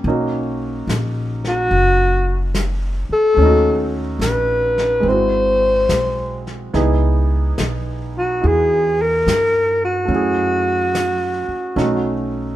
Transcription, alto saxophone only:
1.47 2.52 F#4 loud
3.13 3.91 A4 loud
4.22 5.10 B4 medium
5.09 6.48 C5 medium
8.18 8.48 F#4 medium
8.47 9.03 G#4 medium
9.02 9.84 A#4 medium
9.85 12.29 F#4 medium

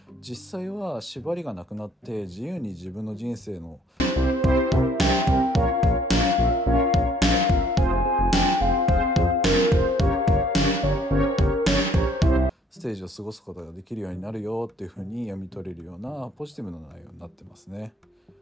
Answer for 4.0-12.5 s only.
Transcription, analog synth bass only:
4.16 4.27 C2 medium
4.44 4.54 C2 loud
4.72 4.82 C3 medium
5.00 5.10 C2 loud
5.27 5.38 C2 loud
5.55 5.65 A#1 loud
5.83 5.93 A#1 loud
6.11 6.21 A#1 loud
6.38 6.49 A#1 loud
6.66 6.77 A#1 loud
6.94 7.04 A#1 medium
7.22 7.32 A#1 loud
7.49 7.60 G1 medium
7.77 7.88 F1 loud
7.91 8.01 F1 loud
8.19 8.29 F1 loud
8.33 8.43 F1 medium
8.61 8.71 F1 loud
8.88 8.99 F1 medium
9.16 9.27 F2 loud
9.44 9.54 F1 loud
9.72 9.82 F1 loud
10.00 10.10 G1 loud
10.28 10.38 G1 loud
10.55 10.66 G1 loud
10.83 10.93 G1 loud
11.11 11.21 G1 loud
11.39 11.49 G1 loud
11.66 11.77 G1 loud
11.94 12.04 A#1 loud
12.22 12.32 C2 loud
12.36 12.46 C2 loud

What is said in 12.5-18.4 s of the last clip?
ステージを過ごすことができるようになるよっていうふうに読み取れるようなポジティブな内容になってますね。